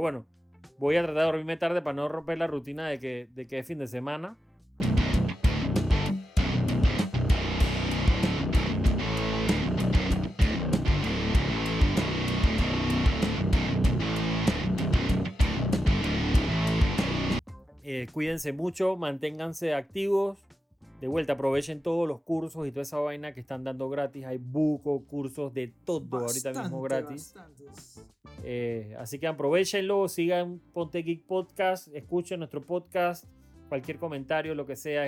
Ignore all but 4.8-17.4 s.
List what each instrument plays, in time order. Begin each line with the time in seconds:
4.82 picked electric bass B0, distorted electric guitar B1 F#2, ride
4.98 picked electric bass B0, distorted electric guitar B1 F#2, kick
5.13 picked electric bass B0, distorted electric guitar B1 F#2, kick, ride
5.28 muted picked electric bass stroke, muted distorted electric guitar stroke
5.44 picked electric bass D1, distorted electric guitar D2 A2, kick, ride
5.59 picked electric bass B0, distorted electric guitar B1 F#2
5.76 snare, ride
5.91 picked electric bass G1, distorted electric guitar G2 D3, kick
6.06 ride
6.37 picked electric bass B0, distorted electric guitar B1 F#2, kick, ride
6.53 picked electric bass B0, distorted electric guitar B1 F#2
6.67 picked electric bass B0, distorted electric guitar B1 F#2, ride
6.83 picked electric bass C#1, distorted electric guitar C#2 G#2, kick
6.98 muted picked electric bass stroke, muted distorted electric guitar stroke, snare, ride
7.14 picked electric bass B0, distorted electric guitar B1 F#2
7.29 picked electric bass B0, distorted electric guitar B1 F#2 B2, kick, ride
7.60 picked electric bass B0, distorted electric guitar B1 F#2 B2, kick, crash
7.91 ride
8.07 picked electric bass D1, distorted electric guitar D2 A2 D3, kick
8.23 snare, ride
8.38 picked electric bass B0, distorted electric guitar B1 F#2
8.53 picked electric bass B0, distorted electric guitar B1 F#2, kick, ride
8.69 picked electric bass B0, distorted electric guitar B1 F#2
8.84 picked electric bass B0, distorted electric guitar B1 F#2, kick, ride
8.99 picked electric bass A1, distorted electric guitar A2 E3 A3
9.17 ride
9.47 picked electric bass D1, distorted electric guitar D2 A2, snare, ride
9.62 picked electric bass B0, distorted electric guitar B1 F#2
9.77 picked electric bass B0, distorted electric guitar B1 F#2, ride
9.93 picked electric bass B0, distorted electric guitar B1 F#2, kick
10.08 picked electric bass B0, distorted electric guitar B1 F#2, kick, ride
10.24 muted distorted electric guitar stroke, muted picked electric bass stroke
10.39 picked electric bass D1, distorted electric guitar D2 A2, kick, ride
10.55 picked electric bass B0, distorted electric guitar B1 F#2
10.73 snare, ride
10.86 picked electric bass G1, distorted electric guitar G2 D3, kick
11.02 picked electric bass D1, distorted electric guitar D2 A2 D3, ride
11.33 picked electric bass C#1, distorted electric guitar C#2 G#2, kick, ride
11.48 picked electric bass A1, distorted electric guitar A2 E3 A3
11.66 ride
11.80 picked electric bass G1, distorted electric guitar G2 D3, kick
11.96 picked electric bass B0, distorted electric guitar B1 F#2 B2, snare, ride
12.28 ride
12.43 picked electric bass D1, distorted electric guitar D2 A2, kick
12.58 picked electric bass B0, distorted electric guitar B1 F#2 B2, kick, ride
12.90 ride
13.05 picked electric bass D1, distorted electric guitar D2 A2 D3, kick
13.22 snare, ride
13.35 picked electric bass B0, distorted electric guitar B1 F#2
13.53 picked electric bass B0, distorted electric guitar B1 F#2, kick, ride
13.67 picked electric bass B0, distorted electric guitar B1 F#2
13.84 picked electric bass B0, distorted electric guitar B1 F#2, kick, ride
13.99 picked electric bass A1, distorted electric guitar A2 E3 A3
14.16 ride
14.46 picked electric bass D1, distorted electric guitar D2 A2, snare, ride
14.61 picked electric bass B0, distorted electric guitar B1 F#2
14.77 picked electric bass B0, distorted electric guitar B1 F#2, ride
14.93 picked electric bass B0, distorted electric guitar B1 F#2, kick
15.08 picked electric bass B0, distorted electric guitar B1 F#2, kick, ride
15.24 muted picked electric bass stroke, muted distorted electric guitar stroke
15.40 picked electric bass D1, distorted electric guitar D2 A2, kick, ride
15.54 picked electric bass B0, distorted electric guitar B1 F#2
15.72 snare, ride
15.86 picked electric bass G1, distorted electric guitar G2 D3, kick
16.02 picked electric bass D1, distorted electric guitar D2 A2 D3, ride
16.34 picked electric bass C#1, distorted electric guitar C#2 G#2, kick, ride
16.49 picked electric bass A1, distorted electric guitar A2 E3 A3
16.67 ride
16.80 picked electric bass G1, distorted electric guitar G2 D3, kick
16.96 picked electric bass B0, distorted electric guitar B1 F#2 B2, snare, ride
17.30 snare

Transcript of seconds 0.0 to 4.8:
bueno, voy a tratar de dormirme tarde para no romper la rutina de que, de que es fin de semana.